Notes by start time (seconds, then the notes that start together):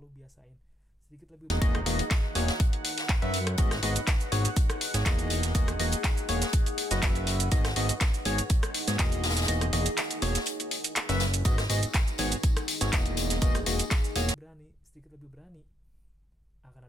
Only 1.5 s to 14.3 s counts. Already playing: D#4 G#4 F#5
1.50 closed hi-hat
1.62 E3 A#3 F#4 G#4 D#5, kick, closed hi-hat
1.75 cross-stick, closed hi-hat
1.86 E1 E3 A#3 F#4 G#4 D#5, closed hi-hat, open hi-hat
1.99 closed hi-hat
2.11 kick, snare, clap, closed hi-hat
2.35 E1 A#3 F#4 G#4 C#5, closed hi-hat, open hi-hat
2.48 snare, closed hi-hat
2.60 kick, closed hi-hat
2.66 B4
2.73 closed hi-hat
2.85 C#5, closed hi-hat, open hi-hat
2.98 snare, closed hi-hat
3.09 kick, snare, clap, closed hi-hat
3.22 F#2 F#3 C#4 F#4 B4 E5, closed hi-hat
3.34 closed hi-hat, open hi-hat
3.47 cross-stick, closed hi-hat
3.58 G#1 G#2 B3 D#4 F#4 G#4 D#5, kick, closed hi-hat, cabasa
3.71 cross-stick, snare, closed hi-hat, cabasa
3.83 G#1 G#2 B3 F#4 G#4 D#5, closed hi-hat, open hi-hat
3.96 G#4, closed hi-hat, cabasa
4.07 kick, snare, clap, closed hi-hat, cabasa
4.21 cabasa
4.32 G#1 G#2 B3 F#4 G#4 C#5, closed hi-hat, open hi-hat
4.45 closed hi-hat, cabasa
4.56 kick, closed hi-hat, cabasa
4.70 cross-stick, closed hi-hat, cabasa
4.81 closed hi-hat, open hi-hat
4.94 G#1 G#2 B3 F#4 G#4 C#5, snare, closed hi-hat, cabasa
5.05 E1 E3 A#3 F#4 G#4 D#5, kick, snare, clap, closed hi-hat, cabasa
5.19 closed hi-hat, cabasa
5.30 closed hi-hat, open hi-hat
5.43 snare, closed hi-hat, cabasa
5.55 E1 E3 A#3 F#4 G#4 D#5, kick, closed hi-hat, cabasa
5.68 cross-stick, closed hi-hat, cabasa
5.79 E1 E3 A#3 F#4 G#4 D#5, closed hi-hat, open hi-hat
5.92 closed hi-hat, cabasa
6.04 kick, snare, clap, closed hi-hat, cabasa
6.17 cabasa
6.29 E1 A#3 F#4 G#4 C#5, closed hi-hat, open hi-hat
6.42 snare, closed hi-hat, cabasa
6.53 kick, closed hi-hat, cabasa
6.66 closed hi-hat, cabasa
6.78 closed hi-hat, open hi-hat
6.91 F#1 F#3 C#4 F#4 B4 D#5, snare, closed hi-hat, cabasa
6.98 C#5
7.02 C#4, kick, snare, clap, closed hi-hat, cabasa
7.15 closed hi-hat, cabasa
7.27 closed hi-hat, open hi-hat
7.40 closed hi-hat, cabasa
7.52 G#1 G#2 B3 D#4 F#4 G#4 D#5, kick, closed hi-hat, cabasa
7.64 cross-stick, snare, closed hi-hat, cabasa
7.70 G#4
7.76 G#1 G#2 B3 F#4 G#4 D#5, closed hi-hat, open hi-hat
7.89 closed hi-hat, cabasa
8.00 kick, snare, clap, closed hi-hat, cabasa
8.14 cabasa
8.25 G#1 G#2 B3 F#4 G#4 C#5, closed hi-hat, open hi-hat
8.38 closed hi-hat, cabasa
8.50 kick, closed hi-hat, cabasa
8.63 cross-stick, closed hi-hat, cabasa
8.74 closed hi-hat, open hi-hat
8.88 G#2 B3 F#4 G#4 C#5, snare, closed hi-hat, cabasa
8.99 E1 E3 A#3 F#4 G#4 D#5, kick, snare, clap, closed hi-hat, cabasa
9.12 closed hi-hat, cabasa
9.24 snare, closed hi-hat, open hi-hat
9.30 snare, closed hi-hat
9.37 snare, closed hi-hat, cabasa
9.42 snare, closed hi-hat
9.48 E1 E3 A#3 F#4 G#4 D#5, closed hi-hat, cabasa
9.61 cross-stick, closed hi-hat, cabasa
9.73 E1 E3 A#3 F#4 G#4 D#5, closed hi-hat, open hi-hat
9.86 closed hi-hat, cabasa
9.97 snare, clap, closed hi-hat, cabasa
10.11 closed hi-hat, cabasa
10.22 E1 A#3 F#4 G#4 C#5, closed hi-hat, open hi-hat
10.35 snare, closed hi-hat, cabasa
10.46 closed hi-hat, cabasa
10.58 B4, closed hi-hat, cabasa
10.71 closed hi-hat, open hi-hat
10.84 C#5, closed hi-hat, cabasa
10.96 clap, closed hi-hat, cabasa
11.09 F#1 F#3 C#4 F#4 B4 E5, snare, closed hi-hat, cabasa
11.20 snare, closed hi-hat, open hi-hat
11.34 closed hi-hat, cabasa
11.45 G#2 B3 D#4 F#4 G#4 D#5, kick, closed hi-hat, tambourine, cabasa
11.58 G#4, cross-stick, snare, closed hi-hat, tambourine, cabasa
11.70 G#1 G#2 B3 F#4 G#4 D#5, closed hi-hat, open hi-hat, tambourine
11.83 closed hi-hat, tambourine, cabasa
11.93 kick, snare, clap, closed hi-hat, tambourine, cabasa
12.07 tambourine, cabasa
12.18 G#1 G#2 B3 F#4 G#4 C#5, closed hi-hat, open hi-hat, tambourine
12.32 closed hi-hat, cabasa
12.43 kick, closed hi-hat, tambourine, cabasa
12.57 cross-stick, closed hi-hat, tambourine, cabasa
12.68 closed hi-hat, open hi-hat, tambourine
12.81 G#1 G#2 B3 F#4 G#4 C#5, snare, closed hi-hat, tambourine, cabasa
12.93 E1 E3 A#3 F#4 G#4 D#5, kick, snare, clap, closed hi-hat, tambourine, cabasa
13.06 closed hi-hat, tambourine, cabasa
13.17 closed hi-hat, open hi-hat, tambourine
13.30 snare, closed hi-hat, tambourine, cabasa
13.42 E1 E3 A#3 F#4 G#4 D#5, kick, closed hi-hat, tambourine, cabasa
13.54 cross-stick, closed hi-hat, tambourine, cabasa
13.66 E1 E3 A#3 F#4 G#4 D#5, closed hi-hat, open hi-hat, tambourine
13.79 closed hi-hat, tambourine, cabasa
13.91 kick, snare, clap, closed hi-hat, tambourine, cabasa
14.04 tambourine, cabasa
14.15 E1 A#3 F#4 G#4 C#5, closed hi-hat, open hi-hat, tambourine
14.28 snare, closed hi-hat, tambourine, cabasa